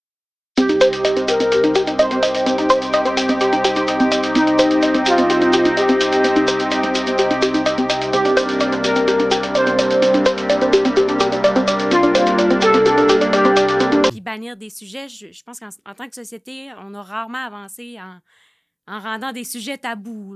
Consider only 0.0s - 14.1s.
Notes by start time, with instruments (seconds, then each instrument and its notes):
0.57 detuned saw bass C2, analog synth pad C3 C4 D#4 G4, synth arpeggio sound C4, analog polysynth G4, closed hi-hat, shaker
0.69 synth arpeggio sound D#4, closed hi-hat, shaker
0.81 synth arpeggio sound C5, closed hi-hat, shaker
0.93 closed hi-hat, shaker
1.05 synth arpeggio sound D#5, closed hi-hat, shaker
1.16 synth arpeggio sound C4, closed hi-hat, shaker
1.28 synth arpeggio sound G4, analog polysynth A#4, closed hi-hat, shaker
1.40 synth arpeggio sound C4, closed hi-hat, shaker
1.52 synth arpeggio sound G4, closed hi-hat, shaker
1.64 synth arpeggio sound D#4, closed hi-hat, shaker
1.75 synth arpeggio sound G4, closed hi-hat, shaker
1.87 synth arpeggio sound D#4, closed hi-hat, shaker
1.99 analog polysynth C5, synth arpeggio sound D#5, closed hi-hat, shaker
2.11 synth arpeggio sound C4, closed hi-hat, shaker
2.23 synth arpeggio sound D#5, closed hi-hat, shaker
2.35 closed hi-hat, shaker
2.46 synth arpeggio sound C4, closed hi-hat, shaker
2.58 synth arpeggio sound D#4, closed hi-hat, shaker
2.70 synth arpeggio sound C5, closed hi-hat, shaker
2.82 closed hi-hat, shaker
2.93 synth arpeggio sound D#5, closed hi-hat, shaker
3.05 synth arpeggio sound C4, closed hi-hat, shaker
3.17 synth arpeggio sound G4, closed hi-hat, shaker
3.29 synth arpeggio sound C4, closed hi-hat, shaker
3.40 synth arpeggio sound G4, closed hi-hat, shaker
3.53 synth arpeggio sound D#4, closed hi-hat, shaker
3.64 synth arpeggio sound G4, closed hi-hat, shaker
3.76 synth arpeggio sound D#4, closed hi-hat, shaker
3.87 synth arpeggio sound D#5, closed hi-hat, shaker
4.00 synth arpeggio sound C4, closed hi-hat, shaker
4.12 synth arpeggio sound D#5, closed hi-hat, shaker
4.23 closed hi-hat, shaker
4.35 synth arpeggio sound C4, analog polysynth D#4, closed hi-hat, shaker
4.47 synth arpeggio sound D#4, closed hi-hat, shaker
4.59 synth arpeggio sound C5, closed hi-hat, shaker
4.71 closed hi-hat, shaker
4.82 synth arpeggio sound D#5, closed hi-hat, shaker
4.94 synth arpeggio sound C4, closed hi-hat, shaker
5.06 analog polysynth F4, synth arpeggio sound G4, closed hi-hat, shaker
5.18 synth arpeggio sound C4, closed hi-hat, shaker
5.30 synth arpeggio sound G4, closed hi-hat, shaker
5.41 synth arpeggio sound D#4, closed hi-hat, shaker
5.53 synth arpeggio sound G4, closed hi-hat, shaker
5.65 synth arpeggio sound D#4, closed hi-hat, shaker
5.77 analog polysynth G4, synth arpeggio sound D#5, closed hi-hat, shaker
5.89 synth arpeggio sound C4, closed hi-hat, shaker
6.01 synth arpeggio sound D#5, closed hi-hat, shaker
6.12 closed hi-hat, shaker
6.24 synth arpeggio sound C4, closed hi-hat, shaker
6.36 synth arpeggio sound D#4, closed hi-hat, shaker
6.47 synth arpeggio sound C5, closed hi-hat, shaker
6.60 closed hi-hat, shaker
6.71 synth arpeggio sound D#5, closed hi-hat, shaker
6.83 synth arpeggio sound C4, closed hi-hat, shaker
6.95 synth arpeggio sound G4, closed hi-hat, shaker
7.07 synth arpeggio sound C4, closed hi-hat, shaker
7.18 synth arpeggio sound G4, closed hi-hat, shaker
7.30 synth arpeggio sound D#4, closed hi-hat, shaker
7.42 synth arpeggio sound G4, closed hi-hat, shaker
7.54 synth arpeggio sound D#4, closed hi-hat, shaker
7.66 synth arpeggio sound D#5, closed hi-hat, shaker
7.78 synth arpeggio sound C4, closed hi-hat, shaker
7.90 synth arpeggio sound D#5, closed hi-hat, shaker
8.02 closed hi-hat, shaker
8.13 detuned saw bass C2, analog synth pad G3 A#3 D4, synth arpeggio sound C4, analog polysynth G4, closed hi-hat, shaker
8.25 synth arpeggio sound D4, closed hi-hat, shaker
8.37 synth arpeggio sound C5, closed hi-hat, shaker
8.49 closed hi-hat, shaker
8.60 synth arpeggio sound D5, closed hi-hat, shaker
8.72 synth arpeggio sound C4, closed hi-hat, shaker
8.84 synth arpeggio sound G4, analog polysynth A#4, closed hi-hat, shaker
8.96 synth arpeggio sound C4, closed hi-hat, shaker
9.08 synth arpeggio sound G4, closed hi-hat, shaker
9.19 synth arpeggio sound D4, closed hi-hat, shaker
9.31 synth arpeggio sound G4, closed hi-hat, shaker
9.43 synth arpeggio sound D4, closed hi-hat, shaker
9.55 analog polysynth C5, synth arpeggio sound D5, closed hi-hat, shaker
9.67 synth arpeggio sound C4, closed hi-hat, shaker
9.79 synth arpeggio sound D5, closed hi-hat, shaker
9.91 closed hi-hat, shaker
10.02 synth arpeggio sound C4, closed hi-hat, shaker
10.14 synth arpeggio sound D4, closed hi-hat, shaker
10.26 synth arpeggio sound C5, closed hi-hat, shaker
10.38 closed hi-hat, shaker
10.49 synth arpeggio sound D5, closed hi-hat, shaker
10.61 synth arpeggio sound C4, closed hi-hat, shaker
10.73 synth arpeggio sound G4, closed hi-hat, shaker
10.85 synth arpeggio sound C4, closed hi-hat, shaker
10.97 synth arpeggio sound G4, closed hi-hat, shaker
11.08 synth arpeggio sound D4, closed hi-hat, shaker
11.20 synth arpeggio sound G4, closed hi-hat, shaker
11.32 synth arpeggio sound D4, closed hi-hat, shaker
11.44 synth arpeggio sound D5, closed hi-hat, shaker
11.56 synth arpeggio sound C4, closed hi-hat, shaker
11.68 synth arpeggio sound D5, closed hi-hat, shaker
11.79 closed hi-hat, shaker
11.91 synth arpeggio sound C4, analog polysynth F4, closed hi-hat, shaker
12.03 synth arpeggio sound D4, closed hi-hat, shaker
12.15 synth arpeggio sound C5, closed hi-hat, shaker
12.26 closed hi-hat, shaker
12.38 synth arpeggio sound D5, closed hi-hat, shaker
12.50 synth arpeggio sound C4, closed hi-hat, shaker
12.61 synth arpeggio sound G4, analog polysynth A4, closed hi-hat, shaker
12.73 synth arpeggio sound C4, closed hi-hat, shaker
12.86 synth arpeggio sound G4, closed hi-hat, shaker
12.98 synth arpeggio sound D4, closed hi-hat, shaker
13.09 synth arpeggio sound G4, closed hi-hat, shaker
13.21 synth arpeggio sound D4, closed hi-hat, shaker
13.33 analog polysynth G4, synth arpeggio sound D5, closed hi-hat, shaker
13.45 synth arpeggio sound C4, closed hi-hat, shaker
13.56 synth arpeggio sound D5, closed hi-hat, shaker
13.68 closed hi-hat, shaker
13.80 synth arpeggio sound C4, closed hi-hat, shaker
13.92 synth arpeggio sound D4, closed hi-hat, shaker
14.04 synth arpeggio sound C5, closed hi-hat, shaker